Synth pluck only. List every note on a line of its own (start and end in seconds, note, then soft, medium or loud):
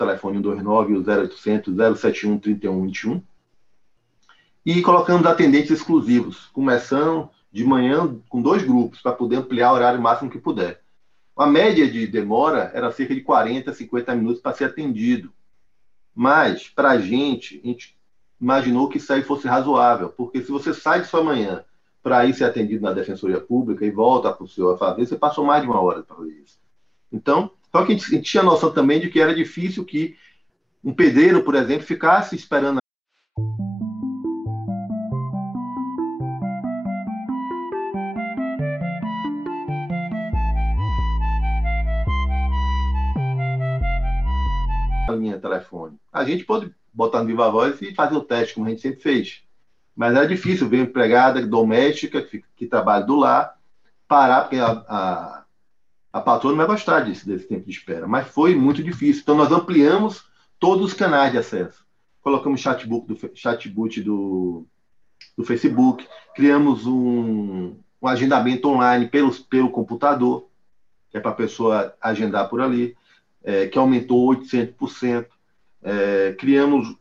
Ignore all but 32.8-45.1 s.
33.37 34.45 A2 loud
33.59 34.67 G3 medium
33.81 34.88 A3 medium
34.03 35.11 C4 medium
34.24 35.11 E4 loud
34.46 35.11 A2 medium
34.68 35.11 G3 medium
34.90 35.11 A3 medium
35.12 36.19 C3 loud
35.33 36.41 G3 medium
35.55 36.63 B3 medium
35.77 36.85 C4 medium
35.98 36.85 E4 loud
36.20 36.85 C3 medium
36.42 36.84 G3 medium
36.64 36.85 B3 medium
36.85 37.93 G3 medium
37.07 38.15 A3 medium
37.29 38.36 C4 medium
37.51 38.59 F4 medium
37.72 38.59 G4 loud
37.94 38.59 G3 medium
38.16 38.59 A3 medium
38.37 38.59 C4 medium
38.59 39.67 D3 medium
38.81 39.89 F3 medium
39.02 40.10 A3 medium
39.24 40.33 D4 medium
39.46 40.33 F4 medium
39.68 40.33 D3 medium
39.90 40.33 F3 medium
40.11 40.33 A3 medium